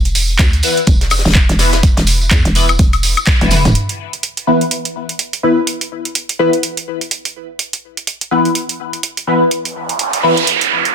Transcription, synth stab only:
0.63 0.79 E3 medium
0.63 0.79 B3 medium
0.63 0.79 E4 medium
0.63 0.79 B4 medium
1.59 1.75 E3 medium
1.59 1.75 B3 medium
1.59 1.75 E4 medium
1.59 1.75 B4 medium
2.55 2.66 E3 medium
2.55 2.66 B3 medium
2.55 2.66 E4 medium
2.55 2.66 B4 loud
3.41 3.49 E3 medium
3.41 3.49 B3 medium
3.41 3.49 E4 medium
3.41 3.49 B4 loud
3.51 3.62 E3 medium
3.51 3.62 B3 medium
3.51 3.62 E4 medium
3.51 3.62 B4 medium
4.47 4.63 E3 medium
4.47 4.63 B3 medium
4.47 4.63 E4 medium
4.47 4.63 B4 medium
5.43 5.59 E3 medium
5.43 5.59 B3 medium
5.43 5.59 E4 medium
5.43 5.59 B4 medium
6.39 6.50 E3 medium
6.39 6.50 B3 medium
6.39 6.50 E4 medium
6.39 6.50 B4 loud
8.31 8.47 E3 medium
8.31 8.47 B3 medium
8.31 8.47 E4 medium
8.31 8.47 B4 medium
9.27 9.43 E3 medium
9.27 9.43 B3 medium
9.27 9.43 E4 medium
9.27 9.43 B4 medium
10.23 10.34 E3 medium
10.23 10.34 B3 medium
10.23 10.34 E4 medium
10.23 10.34 B4 loud

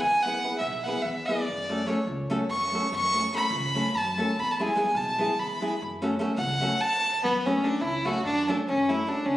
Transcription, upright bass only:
0.03 0.38 E2 medium
0.61 0.87 B1 medium
1.05 1.31 E2 loud
1.49 1.83 F#2 medium
2.07 2.33 C#2 medium
2.50 2.76 F#2 medium
2.92 3.27 F#2 medium
3.50 3.76 C#2 loud
3.95 4.20 F#2 loud
4.38 4.72 E2 loud
4.95 5.21 B1 loud
5.39 5.65 E2 medium
5.82 6.16 F#2 loud
6.38 6.64 C#2 loud
7.25 7.59 F#2 loud
7.82 8.08 C#2 loud
8.25 8.51 F#2 medium
8.69 9.03 F#2 loud
9.26 9.37 C#2 loud

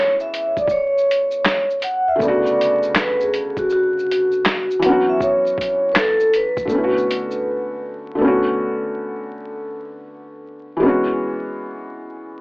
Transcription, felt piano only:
0.00 1.76 E3 medium
0.00 1.77 G#3 medium
0.00 1.79 B3 medium
0.00 1.80 C#4 medium
0.00 1.82 F#4 medium
2.16 4.76 D3 medium
2.16 4.78 A3 medium
2.22 4.81 C#3 medium
2.22 4.79 B3 medium
2.28 4.83 F#4 medium
4.79 6.65 E3 medium
4.79 6.66 F#3 medium
4.86 6.68 B3 medium
4.86 6.70 C#4 medium
4.92 6.71 F#4 medium
6.65 8.14 D3 medium
6.65 8.16 A3 medium
6.71 8.18 B3 soft
6.71 8.19 C#4 medium
6.78 6.82 E4 soft
6.84 8.24 F#4 medium
8.15 10.76 D3 medium
8.15 10.78 A3 medium
8.21 10.79 B3 medium
8.21 10.81 C#4 medium
8.27 10.82 F#4 medium
10.77 12.40 E3 medium
10.77 12.40 G#3 medium
10.83 12.40 B3 medium
10.83 12.40 C#4 medium
10.89 12.40 F#4 medium

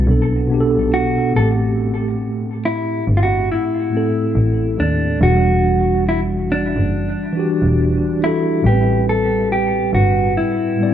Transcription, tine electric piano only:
0.04 0.43 B2 medium
0.04 0.44 B3 medium
0.09 0.45 D4 medium
0.09 0.46 A4 medium
0.48 1.34 B2 medium
0.48 1.35 B3 medium
0.52 1.36 D4 medium
0.52 0.60 G4 medium
0.61 1.41 A4 loud
1.33 2.78 A2 medium
1.33 2.79 A3 medium
1.38 2.80 C4 medium
1.38 2.82 G4 medium
3.90 5.02 A2 medium
3.90 5.03 A3 medium
3.95 5.04 C4 medium
3.95 5.05 A4 medium
5.18 6.64 E3 medium
5.18 6.65 D4 medium
5.23 6.67 G3 medium
5.23 6.66 F#4 medium
7.33 8.08 E3 medium
7.33 8.09 D4 medium
7.37 8.10 F#4 medium
7.37 8.12 G4 medium
8.19 8.57 E3 medium
8.19 8.58 D4 medium
8.23 8.59 F#4 medium
8.23 8.60 A4 medium
8.62 10.07 A2 medium
8.62 10.08 G3 medium
8.66 8.73 B3 medium
8.66 10.10 B4 medium
8.72 10.12 C4 medium
10.76 10.94 A2 medium
10.76 10.94 G3 medium
10.80 10.87 B3 medium
10.80 10.94 D5 medium
10.87 10.94 C4 medium

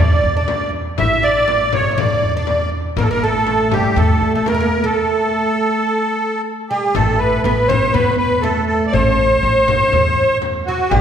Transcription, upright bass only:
0.00 0.21 E2 medium
0.24 0.90 E2 medium
0.98 1.87 A1 medium
1.97 2.20 E2 medium
2.22 2.89 E2 medium
2.96 3.86 A1 medium
3.96 4.19 E2 medium
4.21 4.88 E2 medium
6.95 7.39 A1 loud
7.44 7.89 A1 medium
7.94 8.83 E2 medium
8.94 9.38 A1 medium
9.43 9.87 A1 medium
9.92 10.81 E2 medium
10.91 11.00 A1 loud

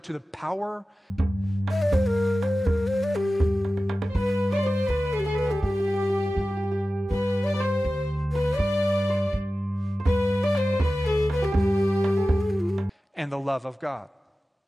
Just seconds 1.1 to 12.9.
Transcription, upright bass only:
1.18 1.85 G2 loud
1.92 2.58 G2 loud
2.67 2.89 G2 loud
3.41 4.07 G2 medium
4.15 4.81 G2 loud
4.89 5.55 D2 medium
5.63 6.29 G2 medium
6.36 7.02 G2 medium
7.11 7.77 G2 medium
7.85 8.50 D2 loud
8.59 9.25 G2 medium
9.33 9.99 G2 medium
10.07 10.73 G2 loud
10.81 11.46 D2 loud
11.54 12.20 G2 loud
12.29 12.89 G2 medium

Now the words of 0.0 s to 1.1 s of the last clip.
to the power